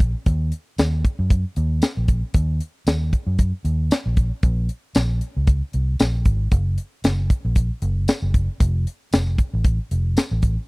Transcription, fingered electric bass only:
0.00 0.13 A#1 medium
0.26 0.51 D#2 loud
0.79 1.03 D#2 medium
1.19 1.43 F#2 medium
1.57 1.81 D#2 medium
1.97 2.22 A#1 medium
2.35 2.59 D#2 loud
2.87 3.11 D#2 medium
3.27 3.51 F#2 medium
3.65 3.89 D#2 medium
4.06 4.30 A#1 medium
4.43 4.68 A#1 loud
4.95 5.20 A#1 medium
5.37 5.61 C#2 medium
5.74 5.98 C2 medium
6.00 6.24 A#1 medium
6.26 6.50 G#1 medium
6.52 6.76 F#1 loud
7.04 7.29 F#1 medium
7.45 7.69 A#1 medium
7.82 8.07 F#1 medium
8.22 8.47 F#1 medium
8.60 8.85 F1 loud
9.13 9.37 F1 medium
9.53 9.78 A1 medium
9.91 10.16 F1 medium
10.31 10.56 A1 medium

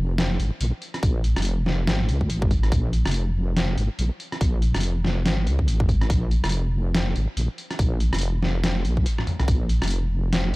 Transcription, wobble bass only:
0.00 0.38 F1 loud
0.39 0.51 G#1 medium
0.61 0.72 A#1 medium
1.03 1.35 A#1 loud
1.36 1.89 F1 loud
1.88 2.10 G#1 medium
2.09 2.31 C#2 medium
2.30 2.71 G#1 medium
2.72 3.04 A#1 loud
3.06 3.77 F1 loud
3.77 3.89 G#1 medium
3.99 4.10 A#1 medium
4.41 4.73 A#1 loud
4.75 5.27 F1 loud
5.26 5.48 G#1 medium
5.47 5.69 C#2 medium
5.68 6.09 G#1 medium
6.10 6.42 A#1 medium
6.44 7.15 F1 loud
7.16 7.27 G#1 medium
7.37 7.48 A#1 medium
7.79 8.11 A#1 loud
8.13 8.86 F1 loud
8.85 9.06 A#1 loud
9.48 9.80 A#1 loud
9.82 10.53 F1 loud

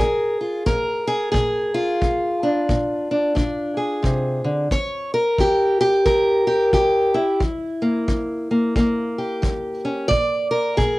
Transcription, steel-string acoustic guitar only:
0.00 0.60 A#2 medium
0.00 1.06 G#4 medium
0.00 0.40 A#4 medium
0.41 0.66 F4 soft
0.66 1.28 A#2 medium
0.66 1.74 A#4 loud
1.07 1.30 G#4 loud
1.32 1.96 A#2 medium
1.32 2.42 G#4 medium
1.74 4.45 F4 medium
2.01 2.63 A#2 medium
2.43 3.10 D4 medium
2.69 3.31 A#2 medium
3.11 3.35 D4 soft
3.35 3.98 A#2 medium
3.35 4.68 D4 soft
3.77 4.67 G#4 medium
4.02 4.44 C3 medium
4.44 4.71 D3 medium
4.72 5.34 D#3 medium
4.72 5.13 C#5 loud
5.14 6.04 A#4 loud
5.39 6.01 D#3 medium
5.39 5.80 G4 medium
5.81 6.46 G4 medium
6.06 6.68 D#3 medium
6.06 7.15 A#4 loud
6.47 6.73 G4 medium
6.73 7.35 D#3 medium
6.73 7.41 G4 medium
7.14 9.84 E4 medium
7.40 8.03 E3 medium
7.82 8.50 A#3 soft
8.08 8.70 E3 medium
8.51 8.76 A#3 soft
8.76 9.38 E3 medium
8.76 10.80 A#3 soft
9.18 10.08 G4 medium
9.42 10.05 E3 medium
9.85 10.07 C#4 soft
10.08 10.71 A#2 medium
10.08 10.50 D5 loud
10.51 10.98 A#4 medium
10.77 10.98 A#2 medium
10.77 10.98 G#4 medium

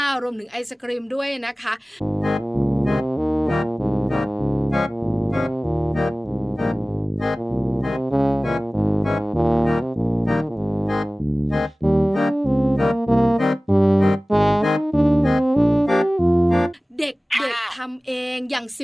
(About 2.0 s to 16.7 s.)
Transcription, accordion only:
2.22 2.36 D#3 soft
2.22 2.37 G#3 soft
2.22 2.37 C4 medium
2.85 2.99 D#3 soft
2.85 3.00 G#3 soft
2.85 3.00 C4 medium
3.48 3.61 D#3 medium
3.48 3.62 G3 medium
3.48 3.62 A#3 medium
4.09 4.23 D#3 medium
4.09 4.24 G3 soft
4.09 4.24 A#3 medium
4.72 4.85 F3 medium
4.72 4.85 G#3 medium
4.72 4.86 C#4 medium
5.32 5.46 F3 medium
5.32 5.46 G#3 soft
5.32 5.46 C#4 medium
5.94 6.08 D#3 medium
5.94 6.08 G3 soft
5.94 6.09 A#3 medium
6.57 6.71 D#3 soft
6.57 6.71 G3 soft
6.57 6.72 A#3 soft
7.20 7.33 D#3 medium
7.20 7.34 G#3 medium
7.20 7.34 C4 medium
7.82 7.96 D#3 soft
7.82 7.96 G#3 soft
7.82 7.96 C4 soft
8.43 8.57 E3 medium
8.43 8.57 G#3 medium
8.43 8.57 C#4 medium
9.04 9.17 E3 soft
9.04 9.18 G#3 soft
9.04 9.18 C#4 medium
9.65 9.78 D#3 medium
9.65 9.79 G3 medium
9.65 9.79 A#3 medium
10.26 10.40 D#3 medium
10.26 10.40 G3 soft
10.26 10.40 A#3 medium
10.88 11.02 D#3 medium
10.88 11.02 G#3 medium
10.88 11.03 C4 medium
11.51 11.65 D#3 medium
11.51 11.65 G#3 soft
11.51 11.66 C4 medium
12.14 12.28 D#3 medium
12.14 12.28 G3 medium
12.14 12.29 A#3 medium
12.77 12.91 D#3 medium
12.77 12.91 G3 soft
12.77 12.91 A#3 medium
13.38 13.52 D#3 medium
13.38 13.52 G3 medium
13.38 13.53 C4 medium
14.00 14.14 D#3 medium
14.00 14.14 G3 medium
14.00 14.14 C4 medium
14.62 14.76 D#3 medium
14.62 14.76 G#3 medium
14.62 14.76 C4 medium
15.23 15.38 D#3 medium
15.23 15.38 G#3 soft
15.23 15.39 C4 medium
15.87 16.01 F3 medium
15.87 16.01 A#3 medium
15.87 16.02 D4 medium
16.50 16.65 F3 medium
16.50 16.65 A#3 soft
16.50 16.66 D4 medium

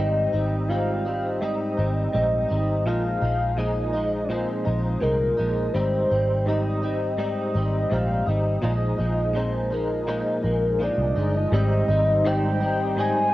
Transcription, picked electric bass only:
0.00 0.26 G#1 loud
0.34 1.56 G#1 medium
1.79 2.07 G#1 medium
2.15 2.43 A#1 medium
2.51 2.86 G#1 medium
2.86 3.15 A#1 medium
3.22 4.44 A#1 medium
4.67 4.96 A#1 medium
5.03 5.32 C2 medium
5.40 5.68 A#1 medium
5.75 6.04 G#1 medium
6.11 7.34 G#1 medium
7.55 7.84 G#1 medium
7.92 8.21 A#1 medium
8.28 8.57 G#1 medium
8.63 8.93 A#1 medium
8.99 10.22 A#1 medium
10.44 10.88 A#1 medium
10.98 11.13 C2 medium
11.16 11.45 G1 medium
11.52 11.81 G#1 loud
11.88 13.12 G#1 loud

